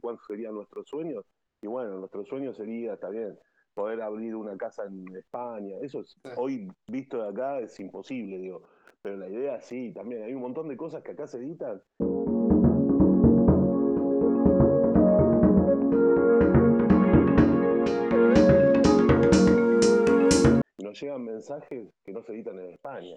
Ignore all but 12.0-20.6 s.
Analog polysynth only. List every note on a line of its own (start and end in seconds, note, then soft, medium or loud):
12.02 12.24 A#3 medium
12.02 12.24 F4 medium
12.02 12.24 G#4 medium
12.02 12.24 A#4 medium
12.26 12.97 A#3 medium
12.26 12.97 F4 medium
12.26 12.97 G#4 medium
12.26 12.97 C#5 medium
12.99 13.59 A#3 medium
12.99 13.59 F4 medium
12.99 13.59 G#4 medium
12.99 13.59 C#5 loud
13.62 14.19 A#3 medium
13.62 14.19 F4 medium
13.62 14.19 G#4 medium
13.62 14.19 C#5 medium
14.21 14.92 A#3 medium
14.21 14.92 F4 medium
14.21 14.92 G#4 medium
14.21 14.92 C#5 medium
14.94 15.89 A#3 medium
14.94 15.89 F4 medium
14.94 15.89 G#4 medium
14.94 15.89 C#5 medium
15.92 16.14 A#3 medium
15.92 16.14 F4 medium
15.92 16.14 G#4 medium
15.92 16.14 A#4 medium
16.16 16.87 A#3 medium
16.16 16.87 F4 medium
16.16 16.87 G#4 medium
16.16 16.87 C#5 medium
16.89 17.85 A#3 medium
16.89 17.85 F4 medium
16.89 17.85 G#4 medium
16.89 17.84 C#5 loud
17.87 18.09 A#3 medium
17.87 18.09 F4 medium
17.87 18.09 G#4 medium
17.87 18.09 A#4 medium
18.11 18.82 A#3 medium
18.11 18.82 F4 medium
18.11 18.82 G#4 medium
18.11 18.82 C#5 medium
18.84 19.80 A#3 medium
18.84 19.80 F4 medium
18.84 19.80 G#4 medium
18.84 19.80 C#5 loud
19.82 20.04 A#3 medium
19.82 20.04 F4 medium
19.82 20.04 G#4 medium
19.82 20.04 A#4 medium
20.07 20.62 A#3 medium
20.07 20.62 F4 medium
20.07 20.62 G#4 medium
20.07 20.62 C#5 medium